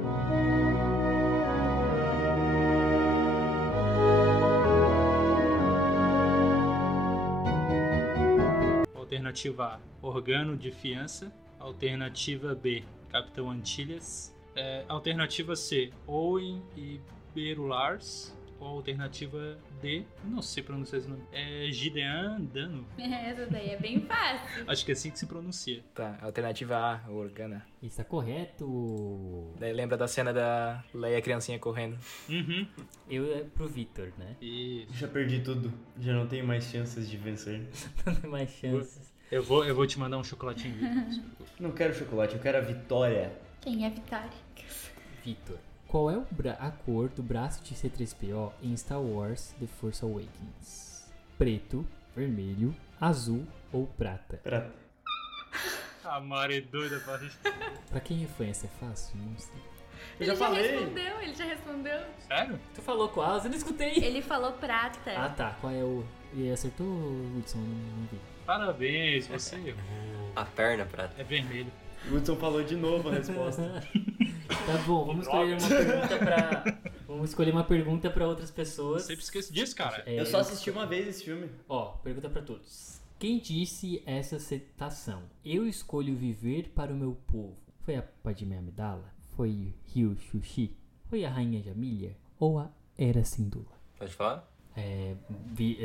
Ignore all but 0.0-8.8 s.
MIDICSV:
0, 0, Header, 1, 13, 480
1, 0, Start_track
1, 0, Key_signature, 5, "major"
1, 0, Tempo, 461184
1, 36, Time_signature, 4, 2, 24, 8
1, 5315, Tempo, 466926
1, 9159, End_track
2, 0, Start_track
2, 0, Title_t, "Violin section"
2, 0, Program_c, 0, 48
2, 39, Note_on_c, 0, 78, 49
2, 967, Note_off_c, 0, 78, 0
2, 1019, Note_on_c, 0, 78, 52
2, 1961, Note_off_c, 0, 78, 0
2, 1984, Note_on_c, 0, 78, 58
2, 2446, Note_off_c, 0, 78, 0
2, 2459, Note_on_c, 0, 78, 64
2, 3851, Note_off_c, 0, 78, 0
2, 3874, Note_on_c, 0, 80, 63
2, 4789, Note_off_c, 0, 80, 0
2, 4826, Note_on_c, 0, 80, 65
2, 5773, Note_off_c, 0, 80, 0
2, 5802, Note_on_c, 0, 78, 59
2, 7519, Note_off_c, 0, 78, 0
2, 7726, Note_on_c, 0, 78, 55
2, 7809, Note_off_c, 0, 78, 0
2, 7972, Note_on_c, 0, 78, 51
2, 8054, Note_off_c, 0, 78, 0
2, 8213, Note_on_c, 0, 78, 53
2, 8296, Note_off_c, 0, 78, 0
2, 8457, Note_on_c, 0, 78, 54
2, 8539, Note_off_c, 0, 78, 0
2, 8681, Note_on_c, 0, 80, 56
2, 8763, Note_off_c, 0, 80, 0
2, 8910, Note_on_c, 0, 80, 54
2, 8992, Note_off_c, 0, 80, 0
2, 9159, End_track
3, 0, Start_track
3, 0, Title_t, "Flute"
3, 0, Program_c, 1, 73
3, 277, Note_on_c, 1, 75, 59
3, 755, Note_on_c, 1, 78, 55
3, 770, Note_off_c, 1, 75, 0
3, 1002, Note_off_c, 1, 78, 0
3, 1011, Note_on_c, 1, 75, 64
3, 1495, Note_on_c, 1, 73, 66
3, 1511, Note_off_c, 1, 75, 0
3, 1727, Note_off_c, 1, 73, 0
3, 1733, Note_on_c, 1, 71, 60
3, 1982, Note_on_c, 1, 70, 69
3, 1998, Note_off_c, 1, 71, 0
3, 2207, Note_on_c, 1, 75, 70
3, 2223, Note_off_c, 1, 70, 0
3, 2450, Note_off_c, 1, 75, 0
3, 2456, Note_on_c, 1, 75, 75
3, 3618, Note_off_c, 1, 75, 0
3, 4119, Note_on_c, 1, 80, 86
3, 4604, Note_on_c, 1, 83, 74
3, 4620, Note_off_c, 1, 80, 0
3, 4838, Note_on_c, 1, 80, 80
3, 4853, Note_off_c, 1, 83, 0
3, 5082, Note_on_c, 1, 76, 74
3, 5098, Note_off_c, 1, 80, 0
3, 5559, Note_off_c, 1, 76, 0
3, 5569, Note_on_c, 1, 75, 66
3, 5803, Note_on_c, 1, 73, 75
3, 5819, Note_off_c, 1, 75, 0
3, 7489, Note_off_c, 1, 73, 0
3, 7968, Note_on_c, 1, 75, 73
3, 8415, Note_off_c, 1, 75, 0
3, 8443, Note_on_c, 1, 78, 72
3, 8681, Note_on_c, 1, 76, 78
3, 8696, Note_off_c, 1, 78, 0
3, 9159, Note_off_c, 1, 76, 0
3, 9159, End_track
4, 0, Start_track
4, 0, Title_t, "Violin section"
4, 0, Program_c, 2, 48
4, 30, Note_on_c, 2, 75, 50
4, 963, Note_off_c, 2, 75, 0
4, 1000, Note_on_c, 2, 75, 46
4, 1952, Note_off_c, 2, 75, 0
4, 1973, Note_on_c, 2, 75, 60
4, 2444, Note_off_c, 2, 75, 0
4, 2469, Note_on_c, 2, 75, 61
4, 3856, Note_off_c, 2, 75, 0
4, 3872, Note_on_c, 2, 75, 72
4, 4787, Note_off_c, 2, 75, 0
4, 4827, Note_on_c, 2, 73, 61
4, 5789, Note_off_c, 2, 73, 0
4, 5801, Note_on_c, 2, 73, 67
4, 7485, Note_off_c, 2, 73, 0
4, 7730, Note_on_c, 2, 78, 66
4, 7812, Note_off_c, 2, 78, 0
4, 7971, Note_on_c, 2, 78, 48
4, 8053, Note_off_c, 2, 78, 0
4, 8200, Note_on_c, 2, 78, 50
4, 8283, Note_off_c, 2, 78, 0
4, 8441, Note_on_c, 2, 78, 51
4, 8523, Note_off_c, 2, 78, 0
4, 8692, Note_on_c, 2, 73, 52
4, 8774, Note_off_c, 2, 73, 0
4, 8919, Note_on_c, 2, 73, 54
4, 9001, Note_off_c, 2, 73, 0
4, 9159, End_track
5, 0, Start_track
5, 0, Title_t, "Oboe"
5, 0, Program_c, 3, 68
5, 40, Note_on_c, 3, 75, 54
5, 3838, Note_off_c, 3, 75, 0
5, 3877, Note_on_c, 3, 75, 72
5, 4833, Note_on_c, 3, 73, 70
5, 4848, Note_off_c, 3, 75, 0
5, 7485, Note_off_c, 3, 73, 0
5, 7729, Note_on_c, 3, 71, 64
5, 8645, Note_off_c, 3, 71, 0
5, 8684, Note_on_c, 3, 73, 68
5, 9159, Note_off_c, 3, 73, 0
5, 9159, End_track
6, 0, Start_track
6, 0, Title_t, "Viola section"
6, 0, Program_c, 4, 48
6, 32, Note_on_c, 4, 71, 48
6, 964, Note_off_c, 4, 71, 0
6, 1011, Note_on_c, 4, 71, 55
6, 1957, Note_off_c, 4, 71, 0
6, 1989, Note_on_c, 4, 70, 55
6, 2448, Note_off_c, 4, 70, 0
6, 2460, Note_on_c, 4, 70, 67
6, 3852, Note_off_c, 4, 70, 0
6, 3877, Note_on_c, 4, 71, 69
6, 4790, Note_off_c, 4, 71, 0
6, 4836, Note_on_c, 4, 71, 59
6, 5778, Note_off_c, 4, 71, 0
6, 5804, Note_on_c, 4, 70, 60
6, 7521, Note_off_c, 4, 70, 0
6, 7731, Note_on_c, 4, 71, 55
6, 7814, Note_off_c, 4, 71, 0
6, 7969, Note_on_c, 4, 71, 46
6, 8051, Note_off_c, 4, 71, 0
6, 8218, Note_on_c, 4, 71, 54
6, 8301, Note_off_c, 4, 71, 0
6, 8459, Note_on_c, 4, 71, 46
6, 8541, Note_off_c, 4, 71, 0
6, 8694, Note_on_c, 4, 68, 54
6, 8777, Note_off_c, 4, 68, 0
6, 8916, Note_on_c, 4, 68, 58
6, 8998, Note_off_c, 4, 68, 0
6, 9159, End_track
7, 0, Start_track
7, 0, Title_t, "Clarinet"
7, 0, Program_c, 5, 71
7, 31, Note_on_c, 5, 71, 48
7, 1983, Note_on_c, 5, 70, 64
7, 1999, Note_off_c, 5, 71, 0
7, 3882, Note_off_c, 5, 70, 0
7, 3892, Note_on_c, 5, 71, 70
7, 5764, Note_off_c, 5, 71, 0
7, 5799, Note_on_c, 5, 70, 63
7, 7453, Note_off_c, 5, 70, 0
7, 7728, Note_on_c, 5, 71, 62
7, 8644, Note_off_c, 5, 71, 0
7, 8685, Note_on_c, 5, 68, 67
7, 9159, Note_off_c, 5, 68, 0
7, 9159, End_track
8, 0, Start_track
8, 0, Title_t, "French horn section"
8, 0, Program_c, 6, 60
8, 290, Note_on_c, 6, 63, 68
8, 736, Note_off_c, 6, 63, 0
8, 762, Note_on_c, 6, 66, 77
8, 1001, Note_off_c, 6, 66, 0
8, 1005, Note_on_c, 6, 63, 66
8, 1481, Note_off_c, 6, 63, 0
8, 1485, Note_on_c, 6, 61, 77
8, 1728, Note_on_c, 6, 59, 73
8, 1730, Note_off_c, 6, 61, 0
8, 1972, Note_off_c, 6, 59, 0
8, 1976, Note_on_c, 6, 58, 79
8, 2215, Note_on_c, 6, 63, 86
8, 2216, Note_off_c, 6, 58, 0
8, 2440, Note_off_c, 6, 63, 0
8, 2453, Note_on_c, 6, 63, 83
8, 3616, Note_off_c, 6, 63, 0
8, 4115, Note_on_c, 6, 68, 93
8, 4560, Note_off_c, 6, 68, 0
8, 4587, Note_on_c, 6, 71, 95
8, 4826, Note_on_c, 6, 68, 92
8, 4829, Note_off_c, 6, 71, 0
8, 5063, Note_off_c, 6, 68, 0
8, 5069, Note_on_c, 6, 64, 87
8, 5552, Note_off_c, 6, 64, 0
8, 5562, Note_on_c, 6, 63, 78
8, 5794, Note_off_c, 6, 63, 0
8, 5808, Note_on_c, 6, 61, 85
8, 7492, Note_off_c, 6, 61, 0
8, 7974, Note_on_c, 6, 63, 80
8, 8418, Note_off_c, 6, 63, 0
8, 8448, Note_on_c, 6, 66, 91
8, 8684, Note_off_c, 6, 66, 0
8, 8685, Note_on_c, 6, 64, 89
8, 9154, Note_off_c, 6, 64, 0
8, 9159, End_track
9, 0, Start_track
9, 0, Title_t, "Harp"
9, 0, Program_c, 7, 46
9, 0, Note_on_c, 7, 54, 54
9, 0, Note_on_c, 7, 66, 51
9, 0, Note_on_c, 7, 78, 58
9, 24, Note_on_c, 7, 47, 49
9, 273, Note_on_c, 7, 59, 38
9, 502, Note_off_c, 7, 66, 0
9, 515, Note_on_c, 7, 66, 45
9, 749, Note_off_c, 7, 59, 0
9, 761, Note_on_c, 7, 59, 41
9, 989, Note_off_c, 7, 54, 0
9, 1001, Note_on_c, 7, 54, 37
9, 1239, Note_off_c, 7, 59, 0
9, 1252, Note_on_c, 7, 59, 41
9, 1479, Note_off_c, 7, 66, 0
9, 1721, Note_off_c, 7, 59, 0
9, 1733, Note_on_c, 7, 59, 47
9, 1975, Note_on_c, 7, 51, 56
9, 1988, Note_off_c, 7, 47, 0
9, 1994, Note_off_c, 7, 59, 0
9, 2215, Note_on_c, 7, 63, 45
9, 2455, Note_on_c, 7, 70, 59
9, 2678, Note_off_c, 7, 63, 0
9, 2690, Note_on_c, 7, 63, 47
9, 2934, Note_on_c, 7, 58, 48
9, 3158, Note_off_c, 7, 63, 0
9, 3171, Note_on_c, 7, 63, 50
9, 3397, Note_off_c, 7, 70, 0
9, 3410, Note_on_c, 7, 70, 55
9, 3627, Note_off_c, 7, 63, 0
9, 3640, Note_on_c, 7, 63, 55
9, 3873, Note_on_c, 7, 44, 64
9, 3890, Note_off_c, 7, 78, 0
9, 3893, Note_off_c, 7, 54, 0
9, 3896, Note_off_c, 7, 51, 0
9, 3898, Note_off_c, 7, 58, 0
9, 3899, Note_off_c, 7, 70, 0
9, 4117, Note_on_c, 7, 56, 51
9, 4358, Note_on_c, 7, 71, 62
9, 4583, Note_off_c, 7, 56, 0
9, 4595, Note_on_c, 7, 56, 54
9, 4830, Note_on_c, 7, 40, 64
9, 4849, Note_off_c, 7, 44, 0
9, 4851, Note_off_c, 7, 63, 0
9, 5062, Note_off_c, 7, 56, 0
9, 5074, Note_on_c, 7, 56, 50
9, 5300, Note_off_c, 7, 71, 0
9, 5541, Note_off_c, 7, 56, 0
9, 5553, Note_on_c, 7, 56, 54
9, 5791, Note_on_c, 7, 42, 58
9, 5813, Note_off_c, 7, 40, 0
9, 5814, Note_off_c, 7, 56, 0
9, 6036, Note_on_c, 7, 54, 47
9, 6279, Note_on_c, 7, 70, 57
9, 6504, Note_off_c, 7, 54, 0
9, 6516, Note_on_c, 7, 54, 44
9, 6760, Note_on_c, 7, 49, 45
9, 6990, Note_off_c, 7, 54, 0
9, 7002, Note_on_c, 7, 54, 45
9, 7227, Note_off_c, 7, 70, 0
9, 7240, Note_on_c, 7, 70, 44
9, 7472, Note_off_c, 7, 54, 0
9, 7484, Note_on_c, 7, 54, 46
9, 7721, Note_on_c, 7, 51, 65
9, 7745, Note_off_c, 7, 42, 0
9, 7746, Note_off_c, 7, 70, 0
9, 7747, Note_off_c, 7, 49, 0
9, 7966, Note_on_c, 7, 59, 47
9, 8208, Note_on_c, 7, 66, 56
9, 8436, Note_off_c, 7, 59, 0
9, 8449, Note_on_c, 7, 59, 50
9, 8687, Note_on_c, 7, 52, 53
9, 8701, Note_off_c, 7, 51, 0
9, 8703, Note_off_c, 7, 54, 0
9, 8703, Note_off_c, 7, 66, 0
9, 8704, Note_off_c, 7, 59, 0
9, 8921, Note_on_c, 7, 61, 48
9, 9159, Note_off_c, 7, 52, 0
9, 9159, Note_off_c, 7, 61, 0
9, 9159, End_track
10, 0, Start_track
10, 0, Title_t, "Bassoon"
10, 0, Program_c, 8, 70
10, 37, Note_on_c, 8, 54, 52
10, 3836, Note_off_c, 8, 54, 0
10, 3876, Note_on_c, 8, 56, 78
10, 6772, Note_on_c, 8, 54, 60
10, 6788, Note_off_c, 8, 56, 0
10, 8402, Note_off_c, 8, 54, 0
10, 8682, Note_on_c, 8, 56, 65
10, 9159, Note_off_c, 8, 56, 0
10, 9159, End_track
11, 0, Start_track
11, 0, Title_t, "Cello section"
11, 0, Program_c, 10, 48
11, 34, Note_on_c, 10, 47, 57
11, 1450, Note_off_c, 10, 47, 0
11, 1491, Note_on_c, 10, 49, 56
11, 1965, Note_off_c, 10, 49, 0
11, 1982, Note_on_c, 10, 51, 65
11, 3873, Note_on_c, 10, 44, 78
11, 3881, Note_off_c, 10, 51, 0
11, 4788, Note_off_c, 10, 44, 0
11, 4829, Note_on_c, 10, 40, 68
11, 5793, Note_off_c, 10, 40, 0
11, 5801, Note_on_c, 10, 42, 70
11, 7484, Note_off_c, 10, 42, 0
11, 7730, Note_on_c, 10, 39, 72
11, 7813, Note_off_c, 10, 39, 0
11, 7964, Note_on_c, 10, 39, 54
11, 8046, Note_off_c, 10, 39, 0
11, 8200, Note_on_c, 10, 39, 59
11, 8282, Note_off_c, 10, 39, 0
11, 8437, Note_on_c, 10, 39, 61
11, 8519, Note_off_c, 10, 39, 0
11, 8671, Note_on_c, 10, 40, 65
11, 8753, Note_off_c, 10, 40, 0
11, 8903, Note_on_c, 10, 40, 57
11, 8985, Note_off_c, 10, 40, 0
11, 9159, End_track
12, 0, Start_track
12, 0, Title_t, "Double bass section"
12, 0, Program_c, 11, 48
12, 37, Note_on_c, 11, 35, 54
12, 1451, Note_off_c, 11, 35, 0
12, 1489, Note_on_c, 11, 37, 59
12, 1964, Note_off_c, 11, 37, 0
12, 1982, Note_on_c, 11, 39, 65
12, 3872, Note_on_c, 11, 32, 69
12, 3881, Note_off_c, 11, 39, 0
12, 4788, Note_off_c, 11, 32, 0
12, 4830, Note_on_c, 11, 28, 68
12, 5794, Note_off_c, 11, 28, 0
12, 5798, Note_on_c, 11, 30, 62
12, 7483, Note_off_c, 11, 30, 0
12, 7725, Note_on_c, 11, 39, 65
12, 7807, Note_off_c, 11, 39, 0
12, 7963, Note_on_c, 11, 39, 59
12, 8045, Note_off_c, 11, 39, 0
12, 8214, Note_on_c, 11, 39, 71
12, 8296, Note_off_c, 11, 39, 0
12, 8446, Note_on_c, 11, 39, 62
12, 8528, Note_off_c, 11, 39, 0
12, 8675, Note_on_c, 11, 28, 61
12, 8758, Note_off_c, 11, 28, 0
12, 8914, Note_on_c, 11, 28, 66
12, 8996, Note_off_c, 11, 28, 0
12, 9159, End_track
13, 0, Start_track
13, 0, Title_t, "Tuba"
13, 0, Program_c, 12, 58
13, 38, Note_on_c, 12, 35, 49
13, 1452, Note_off_c, 12, 35, 0
13, 1497, Note_on_c, 12, 37, 55
13, 1976, Note_on_c, 12, 39, 69
13, 1991, Note_off_c, 12, 37, 0
13, 3872, Note_off_c, 12, 39, 0
13, 3878, Note_on_c, 12, 32, 70
13, 4828, Note_on_c, 12, 28, 66
13, 4843, Note_off_c, 12, 32, 0
13, 5786, Note_off_c, 12, 28, 0
13, 5792, Note_on_c, 12, 30, 60
13, 7480, Note_off_c, 12, 30, 0
13, 7725, Note_on_c, 12, 39, 58
13, 7822, Note_off_c, 12, 39, 0
13, 7961, Note_on_c, 12, 39, 58
13, 8059, Note_off_c, 12, 39, 0
13, 8204, Note_on_c, 12, 39, 63
13, 8301, Note_off_c, 12, 39, 0
13, 8442, Note_on_c, 12, 39, 63
13, 8538, Note_off_c, 12, 39, 0
13, 8688, Note_on_c, 12, 28, 63
13, 8781, Note_off_c, 12, 28, 0
13, 8913, Note_on_c, 12, 28, 60
13, 9008, Note_off_c, 12, 28, 0
13, 9159, End_track
0, 0, End_of_file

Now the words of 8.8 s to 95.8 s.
Alternativa A, Organo de Fiança. Alternativa B, Capitão Antilhas. É, alternativa C, Owen e Berulars. Ou alternativa D, não sei pronunciar esse nome. É Gideon Dano. Essa daí é bem fácil. Acho que é assim que se pronuncia. Tá, alternativa A, o Organa. Está correto. Daí lembra da cena da Leia criancinha correndo. Uhum. Eu é pro Victor, né? E Já perdi tudo. Já não tenho mais chances de vencer. Não tem mais chances. eu vou, eu vou te mandar um chocolatinho. Vitor. Não quero chocolate, eu quero a vitória. Quem é Vitória? Victor. Qual é a cor do braço de C3PO em Star Wars The Force Awakens? Preto, vermelho, azul ou prata? Pra... a Mari é doida pra Pra quem é fã, essa é fácil? Não sei. Eu já ele falei. já respondeu, ele já respondeu. Sério? Tu falou qual? Eu não escutei. Ele falou prata. Ah tá, qual é o. Ele acertou, Hudson? Não, não vi. Parabéns, você errou. A perna prata. É vermelho. O Hudson falou de novo a resposta. Tá bom, vamos escolher uma pergunta pra. Vamos escolher uma pergunta pra outras pessoas. Sempre esqueço disso, cara. É, Eu só assisti uma vez esse filme. Ó, pergunta pra todos. Quem disse essa citação? Eu escolho viver para o meu povo. Foi a Padmé Amidala? Foi Ryu Xuxi? Foi a Rainha Jamília? Ou a Era Sindula? Pode falar? É, Vi,